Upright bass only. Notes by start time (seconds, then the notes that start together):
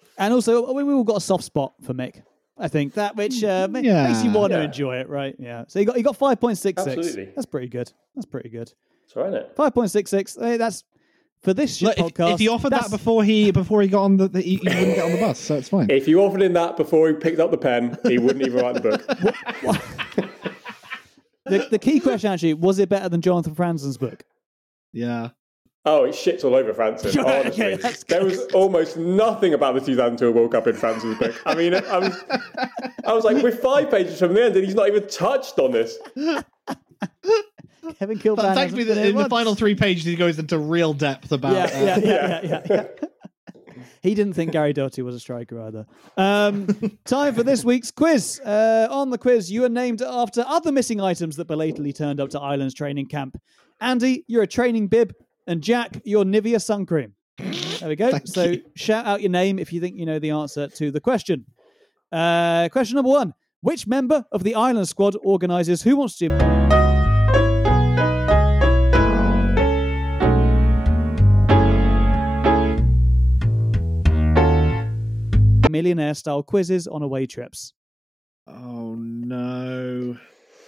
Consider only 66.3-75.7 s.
66.40 C#2
67.04 G#1
67.68 B1
68.31 C#2
68.63 B1
68.95 F#1
69.59 C#2
70.22 B1
70.74 muted upright bass stroke
70.86 D#2
71.18 G1
71.49 F#1
72.14 C#2
72.77 B1
73.41 A1
73.74 E2
74.05 D#2
74.70 A1
75.33 G#1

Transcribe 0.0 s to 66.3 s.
And also, we- we've all got a soft spot for Mick. I think that which uh, Yeah. makes you want to enjoy it, right? Yeah. So you got you got five point six six. Absolutely. That's pretty good. That's pretty good. That's right, isn't it? Five point six six. That's for this shit Look, if, podcast. if he offered that before he before he got on the, the he, he wouldn't get on the bus, so it's fine. If you offered him that before he picked up the pen, he wouldn't even write the book. the, the key question actually was it better than Jonathan Franzen's book? Yeah. Oh, it shits all over Franzen. Okay, Honestly, that's there was almost nothing about the 2002 World Cup in Franzen's book. I mean, I was, I was like, we're five pages from the end, and he's not even touched on this. Kevin Kilbane. But hasn't thankfully, been the, here in the final three pages, he goes into real depth about. Yeah, yeah, yeah, yeah. He didn't think Gary Doherty was a striker either. Um, time for this week's quiz. Uh, on the quiz, you are named after other missing items that belatedly turned up to Ireland's training camp. Andy, you're a training bib, and Jack, you're Nivea sun cream. There we go. so shout out your name if you think you know the answer to the question. Uh, question number one: Which member of the Ireland squad organises Who Wants to Do